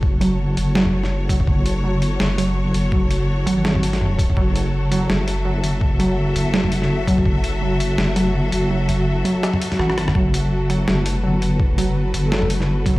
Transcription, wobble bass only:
X:1
M:4/4
L:1/8
Q:"Swing 16ths" 1/4=166
K:F#m
V:1 name="Wobble bass" clef=bass
F,,,3 F,,,4- F,,, | F,,,4 F,,,3 F,,,- | F,,,3 G,,,4- G,,, | F,,,4 F,,,3 F,,,- |
F,,,3 F,,,4- F,,, | F,,,4 F,,,3 F,,,- | F,,,3 z3 G,,,2 | F,,,4 F,,,3 F,,,- |
F,,,3 F,,,4- F,,, |]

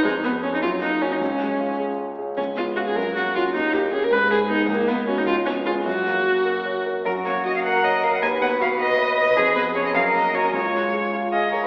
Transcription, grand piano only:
X:1
M:6/8
L:1/8
Q:3/8=103
K:F#
V:1 name="Grand piano"
E,, B, [CG] F,, A, [CF] | C,, G, E G c G | C,, B, [CE] F,, A, [CF] | D,, A, [C=G] ^G,, G, [B,^G] |
C,, A, [CF] C,, B, [CG] | F,, A, F A c A | F,, A, F A c A | D,, B, F B d B |
E,, B, [CG] F,, A, [CF] | C,, G, G E e G |]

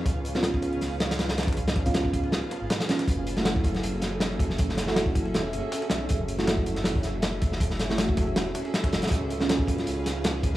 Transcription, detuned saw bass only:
X:1
M:4/4
L:1/16
Q:"Swing 16ths" 1/4=159
K:F#m
V:1 name="Detuned saw bass" clef=bass
C,,8 C,, C,, C,,6 | C,,8 z3 G,,, z4 | F,,,8 F,,, F,,, F,,,6 | F,,,8 E,,,2 F,,, z3 B,,,2 |
F,,,8 F,,, F,,, F,,,6 | F,,,8 E,,,2 z4 F,,, z | C,,8 C,, C,, C,,6 |]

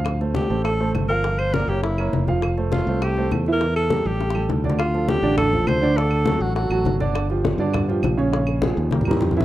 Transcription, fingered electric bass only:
X:1
M:4/4
L:1/8
Q:1/4=203
K:F
V:1 name="Fingered electric bass" clef=bass
D,,3 A,,,3 G,,,2- | G,,,3 _G,,,3 F,,,2- | F,,,3 C,,3 E,,2- | E,,3 A,,,3 D,,2- |
[K:Dm] D,,3 A,,,3 D,,2- | D,,3 A,,,2 A,,, G,,,2- | G,,,3 G,,3 B,,,2- | B,,,3 _E,,2 E,, F,,2 |]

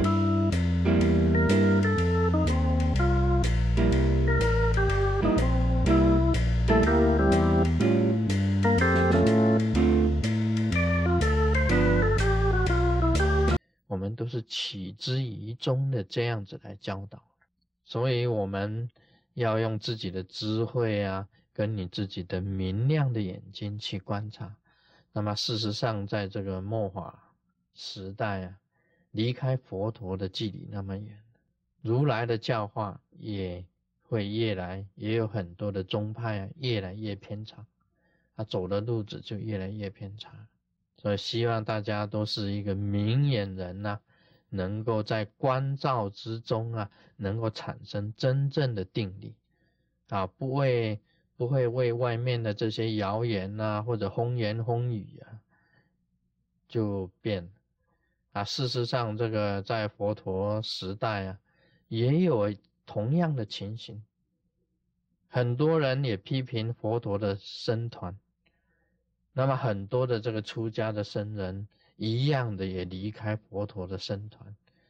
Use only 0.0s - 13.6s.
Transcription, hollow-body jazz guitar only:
X:1
M:4/4
L:1/8
Q:"Swing" 1/4=124
K:Cmix
V:1 name="Hollow-body jazz guitar"
z3 [G,B,E]3 [G,B,E] z | z6 z [G,B,E]- | [G,B,E]2 z3 [G,B,E] z2 | [G,B,E] z2 [G,B,E] z4 |
[G,^C^E] z6 z | [D,A,CF] z6 z | [F,=B,D] z6 z |]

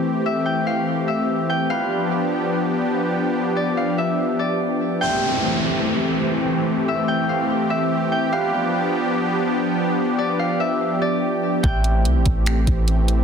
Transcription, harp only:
X:1
M:4/4
L:1/8
Q:1/4=145
K:Am
V:1 name="Harp"
z e g f2 e2 g | f4 z4 | z d f e2 d z2 | g4 z4 |
z e g f2 e2 g | f4 z4 | z d f e2 d z2 | g4 z4 |]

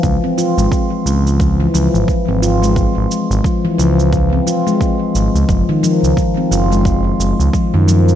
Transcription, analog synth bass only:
X:1
M:4/4
L:1/16
Q:"Swing 16ths" 1/4=88
K:Dblyd
V:1 name="Analog synth bass" clef=bass
D,, z2 A,,, z2 D,,4 D,, A,,, z A,,,3- | A,,, A,,, z A,,, z2 D,,4 z4 A,,, D,, | _G,,, z2 D,, z2 G,,,4 G,,, D,, z _G,,3 |]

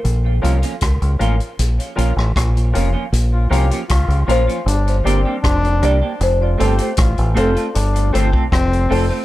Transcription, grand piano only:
X:1
M:4/4
L:1/16
Q:1/4=78
K:Bblyd
V:1 name="Grand piano"
z2 [FB_df] z3 [FBdf] z2 [df] [FBdf] z3 [FBdf] z | z2 [FB_df] z3 [FBdf] z3 [=DGB=d] z2 [Bd] [DGBd] z | z2 [CFAc] z3 [CFAc] z3 [CFAc] z2 [Ac] [CFAc] z |]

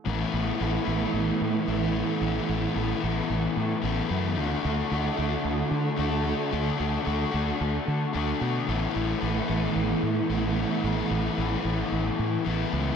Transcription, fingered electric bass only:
X:1
M:4/4
L:1/8
Q:1/4=111
K:Dlyd
V:1 name="Fingered electric bass" clef=bass
A,,, A,,, A,,, A,,, A,,, A,, A,,,2 | A,,, A,,, A,,, A,,, A,,, A,, A,,, F,, | D,, D,, D,, D,, D,, D, D,,2 | D,, D,, D,, D,, D,, D, D,, B,, |
A,,, A,,, A,,, A,,, A,,, A,, A,,,2 | A,,, A,,, A,,, A,,, A,,, A,, A,,, C,, |]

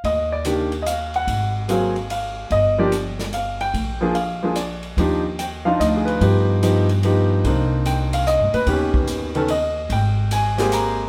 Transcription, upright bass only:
X:1
M:3/4
L:1/8
Q:"Swing" 1/4=146
K:Eb
V:1 name="Upright bass" clef=bass
E,,6 | A,,,6 | G,,,6 | B,,,6 |
E,,4 D,,2 | G,,6 | C,,4- (3C,, G,, B,, | E,,6 |
A,,,6 |]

